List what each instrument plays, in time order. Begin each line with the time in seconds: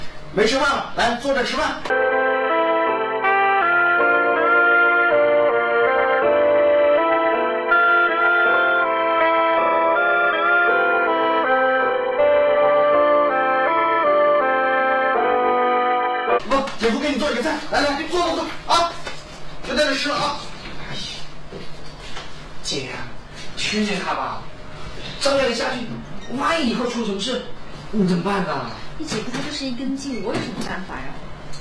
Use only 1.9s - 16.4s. Already playing: upright bass C2, grand piano C3 A3 C4 G4 B4, tenor saxophone C4, tonewheel organ A4 E5 G5 B5
2.12 tenor saxophone C4
2.49 tenor saxophone E4
2.86 upright bass C2, grand piano A3 C4 G4 A4
3.23 tenor saxophone G4
3.61 upright bass C#2, tenor saxophone F4
3.97 upright bass D2, grand piano D3 F#3 A#3 D4 C5, tonewheel organ A#4 D5 F5 C6
4.36 tenor saxophone F4
5.09 upright bass D2, grand piano A#3 D4 F4 D5, tenor saxophone D4
5.17 grand piano F#4
5.50 tenor saxophone A#3
5.85 upright bass F#1, tenor saxophone C4
6.21 upright bass G1, grand piano G2 A3 E4 F4 A4, tenor saxophone D4, tonewheel organ A4 E5 G5 B5
6.30 grand piano B4
6.98 tenor saxophone E4
7.32 upright bass G1, grand piano A3 F4 B4 E5
7.71 tenor saxophone F4
8.08 upright bass B1, tenor saxophone F4
8.44 upright bass C2, grand piano C3 A3 G4 B4 E5, tonewheel organ G5 C6
8.53 grand piano C5
8.83 tenor saxophone E4
9.20 tenor saxophone E4
9.55 upright bass E2, grand piano E3 F3 G#3 C#5 E5, tonewheel organ G#4 D5 D6
9.65 grand piano D5
9.95 tenor saxophone F4
10.32 upright bass B1, tenor saxophone F4
10.67 upright bass C2, grand piano C3 A3 C4 G4 B4, tonewheel organ C4 A4 G5 B5
11.07 tenor saxophone E4
11.44 tenor saxophone C4
11.80 upright bass C2, grand piano A3 B3 G4 B4
11.87 grand piano C4
12.18 tenor saxophone D4
12.55 upright bass C#2, tenor saxophone D4
12.92 upright bass D2, grand piano D3 A3 D4 F4 C5, tonewheel organ D5 C6
13.30 tenor saxophone C4
13.67 tenor saxophone E4
14.03 upright bass D2, grand piano A3 D4 F4 G4, tenor saxophone D4
14.41 tenor saxophone C4
14.79 upright bass F#1
15.14 upright bass G1, grand piano G2 A3 F4 G4 A#4, tenor saxophone B3, tonewheel organ G5 B5
15.24 grand piano B4
16.27 upright bass G1, grand piano A3 F4 G4 D5, horn section F4 B4 D5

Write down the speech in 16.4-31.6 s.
不，姐夫给你做一个菜，来来，坐坐坐啊，就在这吃了啊。哎呀，姐，劝劝他吧，这样下去，万一以后出什么事，你怎么办呢？你姐夫他就是一根筋，我有什么办法呀？